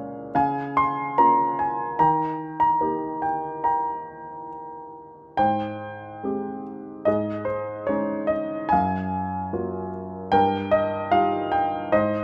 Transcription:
Already playing: A#2 G#3 A#3 C#4 C#5 F5
0.35 C#3 F5 G#5
0.77 C6
1.18 A#3 C#4 F4 A#5
1.59 G#5
1.99 D#3 G5 A#5
2.60 A#5
2.81 A#3 D#4 G4
3.22 G5
3.64 G5 A#5
5.37 G#2 C5 G5
6.24 G#3 C4 G4
7.05 G#2 G#4 D#5
7.45 C5
7.87 G#3 C#4 D#4 C#5
8.27 D#5
8.69 F#2 F5 G#5
9.53 F#3 A#3 F4
10.32 G2 A#4 G5
10.71 D#5
11.11 G3 D#4 F4 F5
11.52 G5
11.92 G#2 C5 D#5

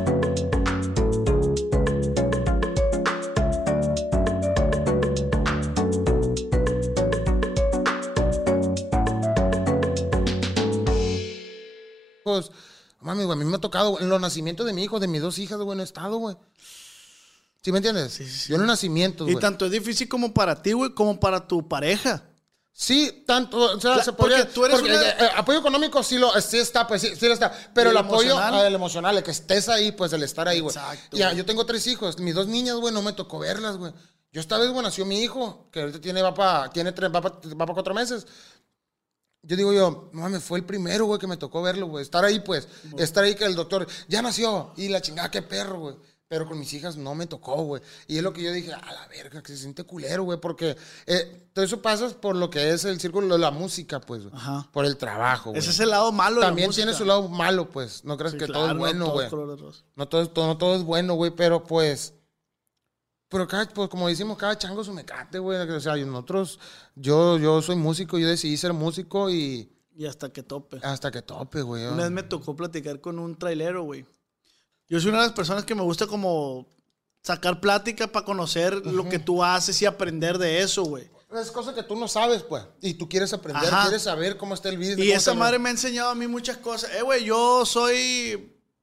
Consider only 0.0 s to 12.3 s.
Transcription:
0.06 F2 C#3 A3 C#4 F#4 B4, shaker
0.23 cross-stick, shaker
0.37 closed hi-hat, shaker
0.52 F#2 F#3 A3 C#4 F#4, kick, cross-stick, shaker
0.67 clap, shaker
0.83 shaker
0.96 A2 F#3 A3 C#4 F#4 A4, kick, closed hi-hat, shaker
1.13 shaker
1.26 C#2 F3 G#3 C#4 F4 G#4, kick, shaker
1.43 shaker
1.57 closed hi-hat, shaker
1.72 C#2 F3 G#3 C#4 F4 B4, kick, shaker
1.87 cross-stick, shaker
2.03 shaker
2.16 B1 F3 G#3 C#4 F4 C#5, closed hi-hat, shaker
2.33 cross-stick, shaker
2.46 F3 G#3 C#4 F4, kick, shaker
2.63 cross-stick, shaker
2.77 C#5, kick, closed hi-hat, shaker
2.92 F3 G#3 C#4 F4, shaker
3.07 cross-stick, clap, shaker
3.23 shaker
3.36 C#2 F3 G#3 C#4 F4 E5, kick, cross-stick, closed hi-hat, shaker
3.52 shaker
3.66 D2 F#3 A3 D4 F#4 D5, shaker
3.83 shaker
3.97 closed hi-hat, shaker
4.12 F#2 F#3 A3 D4 F#4 E5, kick, shaker
4.27 cross-stick, shaker
4.43 D5, shaker
4.56 D2 F#3 A3 D4 F#4 C#5, kick, cross-stick, closed hi-hat, shaker
4.73 cross-stick, shaker
4.86 C#2 F#3 A3 D4 F#4 B4, shaker
5.03 cross-stick, shaker
5.17 closed hi-hat, shaker
5.32 D2 F#3 A3 D4 F#4, kick, cross-stick, shaker
5.47 clap, shaker
5.63 shaker
5.76 F#2 F#3 A3 D4 F#4 A4, closed hi-hat, shaker
5.93 shaker
6.06 B1 F#3 B3 D4 F#4 A4, kick, shaker
6.23 shaker
6.37 closed hi-hat, shaker
6.52 B1 F#3 B3 D4 F#4 B4, kick, shaker
6.67 cross-stick, shaker
6.83 shaker
6.96 A1 F#3 B3 D4 F#4 C#5, closed hi-hat, shaker
7.13 cross-stick, shaker
7.26 F#3 B3 D4 F#4, kick, shaker
7.43 cross-stick, shaker
7.57 C#5, kick, closed hi-hat, shaker
7.72 F#3 B3 D4 F#4, shaker
7.87 cross-stick, clap, shaker
8.03 shaker
8.16 B1 F#3 B3 D4 F#4 D5, kick, cross-stick, closed hi-hat, shaker
8.33 shaker
8.46 F#2 F#3 A3 C#4 F#4 C#5, shaker
8.63 shaker
8.77 closed hi-hat, shaker
8.92 A2 F#3 A3 C#4 F#4 F#5, kick, shaker
9.07 cross-stick, shaker
9.23 E5, shaker
9.36 F#2 F#3 A3 C#4 F#4 C#5, kick, cross-stick, closed hi-hat, shaker
9.53 cross-stick, shaker
9.66 F2 C#3 A3 C#4 F#4 B4, shaker
9.83 cross-stick, shaker
9.97 closed hi-hat, shaker
10.12 F#2 F#3 A3 C#4 F#4, kick, cross-stick, shaker
10.27 snare, shaker
10.43 snare, shaker
10.56 G#2 F#3 A3 C#4 F#4 A4, snare, closed hi-hat, shaker
10.73 shaker
10.86 F#2 F#3 A3 C#4 F#4 A4, kick, crash

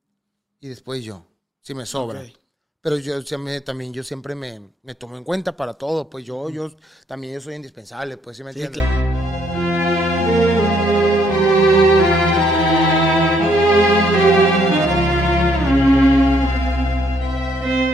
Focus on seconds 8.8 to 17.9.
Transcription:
Already playing: C2 C3 C4 E4 G4 E5
9.15 F2 C5 F5 G#5
9.53 F3 F4
10.25 A#3 A#4
10.62 G#3 G#4
11.30 E2 G3 G4 G5 A#5
12.01 F3 F4
12.36 E3 E4
13.42 F2 G#3 G#4 C5 F5 G#5
14.14 G3 G4
14.70 D#3 D#4
14.87 C#2 F3 F4 C#5 A#5
15.64 C2 C#3 C#4 F5 G#5
16.42 C3 C4
17.21 C5 E5 G5
17.60 C4 C5

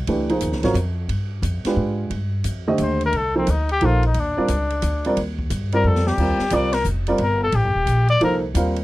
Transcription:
0.07 C#2 E3 A3 D4 G4 B4, ride
0.29 F3 A#3 D#4 G#4 C5, ride
0.41 D#2, hi-hat pedal, ride
0.52 C#2, snare
0.63 G#1 F#3 C4 F4 A#4 C#5, snare, ride
0.74 F2, hi-hat pedal, ride
1.09 G2, ride
1.42 F2, hi-hat pedal, ride
1.64 G#3 D4 F4 G4 B4, muted upright bass stroke, snare, ride
1.76 G#2
2.10 G2, ride
2.44 F2, hi-hat pedal, ride
2.68 D3 A3 G4 C5 D#5
2.78 D#2, hi-hat pedal, ride
2.82 C5
3.01 ride
3.06 A#4
3.13 C2, ride
3.17 A4
3.35 F3 A#3 C4 D#4 A4 C5
3.47 D2 D#4, hi-hat pedal, ride
3.69 G4, ride
3.81 A#1 F3 A#3 D#4 A4 C5, ride
3.85 F4
4.03 D#4, ride
4.14 D#2, ride
4.20 D4
4.37 G3 C4 F4 A#4 D5, muted upright bass stroke
4.48 C#2, hi-hat pedal, ride
4.70 ride
4.82 D2, hi-hat pedal, ride
5.05 G3 C4 F4 A#4 D5, ride
5.17 D#2, ride
5.39 kick
5.50 G2, hi-hat pedal, ride
5.72 G3 C4 F4 A#4 D5, ride
5.84 F2 A4
5.95 snare
6.07 G4, snare
6.18 D#2 G3 C4 F4 A#4 D5, kick, crash
6.39 muted upright bass stroke, snare
6.50 C2 G3 C4 F4 A#4 D5, hi-hat pedal, ride
6.55 D5
6.73 A#4, snare, ride
6.84 F1, hi-hat pedal
7.07 G3 C4 F4 A#4 D5, ride
7.18 G1 A#4, ride
7.43 A4
7.52 A1 G4, ride
7.64 G1
7.75 D#1
7.86 A#1, hi-hat pedal, ride
8.08 D5, ride
8.21 C2 F3 A#3 D#4 A4 A#4 C5, ride
8.55 D#2 G3 C4 F4 A#4 F5, hi-hat pedal, ride
8.76 ride

